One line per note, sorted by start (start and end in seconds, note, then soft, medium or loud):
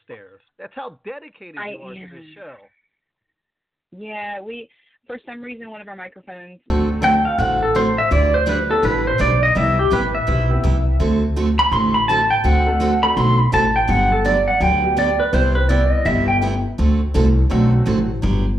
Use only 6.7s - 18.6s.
6.70 7.25 D2 medium
6.70 6.88 D3 medium
6.70 6.88 A3 medium
6.70 6.99 A3 medium
6.70 6.88 C4 medium
6.70 6.99 C4 medium
6.70 7.00 D4 medium
6.70 6.88 F#4 medium
6.70 7.00 F#4 medium
6.70 6.88 A4 medium
6.70 7.00 A4 medium
7.01 7.13 D3 medium
7.01 7.56 A3 medium
7.01 7.14 A3 medium
7.01 7.56 C4 medium
7.01 7.14 C4 medium
7.01 7.56 D4 medium
7.01 7.57 F#4 medium
7.01 7.14 F#4 medium
7.01 7.57 A4 medium
7.01 7.14 A4 medium
7.01 7.25 G5 medium
7.25 7.40 F5 medium
7.38 7.96 A1 medium
7.38 7.60 D3 medium
7.38 7.60 A3 medium
7.38 7.61 C4 medium
7.38 7.61 F#4 medium
7.38 7.61 A4 medium
7.38 7.61 F#5 medium
7.63 7.75 A4 soft
7.75 7.86 D3 medium
7.75 7.86 A3 medium
7.75 7.86 C4 medium
7.75 7.87 F#4 medium
7.75 7.87 A4 medium
7.75 7.98 C5 medium
7.98 8.11 E5 loud
8.11 8.69 D2 medium
8.11 8.32 D3 medium
8.11 8.33 G3 medium
8.11 8.33 D4 medium
8.11 8.33 E4 medium
8.11 8.33 B4 medium
8.11 8.34 D5 medium
8.34 8.47 C5 medium
8.46 8.58 D3 medium
8.46 8.58 G3 medium
8.46 8.58 D4 medium
8.46 8.58 E4 medium
8.46 8.58 B4 medium
8.46 8.70 B4 medium
8.69 9.16 B3 medium
8.69 9.17 D4 medium
8.69 9.17 E4 medium
8.69 9.17 G4 medium
8.69 8.83 A4 medium
8.69 9.17 B4 medium
8.82 9.14 A1 medium
8.82 9.04 D3 soft
8.82 9.05 G3 medium
8.82 9.05 D4 medium
8.82 9.05 E4 medium
8.82 9.05 B4 medium
8.82 9.06 B4 medium
9.07 9.19 C5 medium
9.18 9.50 B1 medium
9.18 9.30 D3 medium
9.18 9.30 G3 medium
9.18 9.31 D4 medium
9.18 9.31 E4 medium
9.18 9.31 B4 medium
9.18 9.42 D5 medium
9.43 9.55 D#5 medium
9.55 9.85 C2 medium
9.55 9.77 C3 medium
9.55 9.77 G3 medium
9.55 9.77 B3 medium
9.55 9.77 E4 medium
9.55 9.77 G4 medium
9.55 9.78 E5 medium
9.79 9.91 G4 medium
9.91 10.22 A1 medium
9.91 10.02 C3 medium
9.91 10.03 G3 medium
9.91 10.03 B3 medium
9.91 10.03 E4 medium
9.91 10.03 G4 medium
9.91 10.15 B4 medium
10.15 10.96 E5 medium
10.27 10.58 B1 medium
10.27 10.49 C3 medium
10.27 10.49 G3 medium
10.27 10.49 B3 medium
10.27 10.49 E4 medium
10.27 10.49 G4 medium
10.50 10.62 B3 medium
10.50 10.62 C4 medium
10.50 10.63 E4 medium
10.50 10.63 G4 medium
10.50 10.63 B4 medium
10.63 10.94 C2 medium
10.63 10.75 C3 medium
10.63 10.75 G3 medium
10.63 10.75 B3 medium
10.63 10.76 E4 medium
10.63 10.76 G4 medium
11.00 11.58 D2 medium
11.00 11.21 D3 medium
11.00 11.22 A3 medium
11.00 11.22 C4 medium
11.00 11.22 F#4 medium
11.00 11.22 A4 medium
11.36 11.48 D3 medium
11.36 11.48 A3 medium
11.36 11.48 C4 medium
11.36 11.48 F#4 medium
11.36 11.48 A4 medium
11.59 11.72 B5 medium
11.71 12.30 A1 medium
11.71 11.94 D3 medium
11.71 11.94 A3 medium
11.71 11.94 C4 medium
11.71 11.94 F#4 medium
11.71 11.94 A4 medium
11.71 11.94 C6 loud
11.94 12.07 B5 medium
12.08 12.20 D3 medium
12.08 12.20 A3 medium
12.08 12.20 C4 medium
12.08 12.21 F#4 medium
12.08 12.21 A4 medium
12.08 12.31 A5 medium
12.31 12.44 G5 medium
12.44 13.02 D2 medium
12.44 12.66 D3 medium
12.44 12.66 A3 medium
12.44 12.66 C4 medium
12.44 12.66 F#4 medium
12.44 12.67 A4 medium
12.44 13.00 F#5 medium
12.66 13.01 A3 medium
12.66 13.01 C4 medium
12.66 13.01 D4 medium
12.66 13.01 F#4 medium
12.66 13.01 A4 medium
12.80 12.92 D3 medium
12.80 12.92 A3 medium
12.80 12.92 C4 medium
12.80 12.92 F#4 medium
12.80 12.92 A4 medium
13.02 13.15 A3 medium
13.02 13.15 C4 medium
13.02 13.15 D4 medium
13.02 13.15 F#4 medium
13.02 13.15 A4 medium
13.02 13.16 B5 medium
13.17 13.47 B1 medium
13.17 13.38 D3 medium
13.17 13.39 A3 medium
13.17 13.39 C4 medium
13.17 13.39 F#4 medium
13.17 13.39 A4 medium
13.17 13.39 C6 loud
13.39 13.52 B5 medium
13.52 13.84 A1 medium
13.52 13.64 D3 medium
13.52 13.64 A3 medium
13.52 13.64 C4 medium
13.52 13.65 F#4 medium
13.52 13.65 A4 medium
13.52 13.76 A5 medium
13.76 13.89 G5 medium
13.88 14.47 G1 medium
13.88 14.10 D3 medium
13.88 14.10 F#3 medium
13.88 14.10 B3 medium
13.88 14.10 D4 medium
13.88 14.10 G4 medium
13.88 14.12 F#5 medium
14.12 14.25 A4 medium
14.24 14.36 D3 medium
14.24 14.36 F#3 medium
14.24 14.37 B3 medium
14.24 14.37 D4 medium
14.24 14.37 G4 medium
14.24 14.48 D5 medium
14.48 14.61 F#5 medium
14.60 15.19 D2 medium
14.60 14.82 D3 medium
14.60 14.83 F#3 medium
14.60 14.83 B3 medium
14.60 14.83 D4 medium
14.60 14.83 G4 medium
14.60 14.96 G5 loud
14.83 14.96 G3 medium
14.83 14.96 B3 medium
14.83 14.96 D4 medium
14.83 14.96 F#4 medium
14.83 14.96 G4 medium
14.97 15.08 D3 medium
14.97 15.09 F#3 medium
14.97 15.09 B3 medium
14.97 15.09 D4 medium
14.97 15.09 G4 medium
14.97 15.20 D5 medium
15.20 15.33 B4 medium
15.33 15.91 C2 medium
15.33 15.55 C3 medium
15.33 15.55 G3 medium
15.33 15.55 B3 medium
15.33 15.55 E4 medium
15.33 15.55 G4 medium
15.33 15.55 C5 medium
15.55 15.69 B4 medium
15.69 15.81 C3 medium
15.69 16.24 G3 medium
15.69 15.81 G3 medium
15.69 16.24 B3 medium
15.69 15.81 B3 medium
15.69 16.24 C4 medium
15.69 16.24 E4 medium
15.69 15.81 E4 medium
15.69 16.24 G4 medium
15.69 15.81 G4 medium
15.69 15.91 D5 medium
15.91 16.05 D#5 loud
16.05 16.63 G1 medium
16.05 16.27 C3 medium
16.05 16.27 G3 medium
16.05 16.28 B3 medium
16.05 16.28 E4 medium
16.05 16.28 G4 medium
16.05 16.27 E5 medium
16.28 16.36 G5 loud
16.42 16.53 C3 medium
16.42 16.54 G3 medium
16.42 16.54 B3 medium
16.42 16.54 E4 medium
16.42 16.54 G4 medium
16.78 17.07 D2 medium
16.78 17.00 D3 medium
16.78 17.00 A3 medium
16.78 17.00 C4 medium
16.78 17.00 F#4 medium
16.78 17.00 A4 medium
17.14 17.45 C2 medium
17.14 17.26 D3 medium
17.14 17.26 A3 medium
17.14 17.26 C4 medium
17.14 17.26 F#4 medium
17.14 17.26 A4 medium
17.50 17.82 B1 medium
17.50 17.72 D3 medium
17.50 18.05 F#3 medium
17.50 17.72 A3 medium
17.50 18.05 A3 medium
17.50 17.72 C4 medium
17.50 18.05 C4 medium
17.50 18.05 D4 medium
17.50 17.72 F#4 medium
17.50 18.06 F#4 medium
17.50 17.73 A4 medium
17.86 18.18 A1 medium
17.86 17.98 D3 medium
17.86 17.98 A3 medium
17.86 17.98 C4 medium
17.86 17.98 F#4 medium
17.86 17.98 A4 medium
18.22 18.59 G1 medium
18.22 18.44 D3 medium
18.22 18.44 F#3 medium
18.22 18.44 B3 medium
18.22 18.45 D4 medium
18.22 18.45 G4 medium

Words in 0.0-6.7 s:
stairs. That's how dedicated I you are am. to this show. Yeah, we for some reason one of our microphones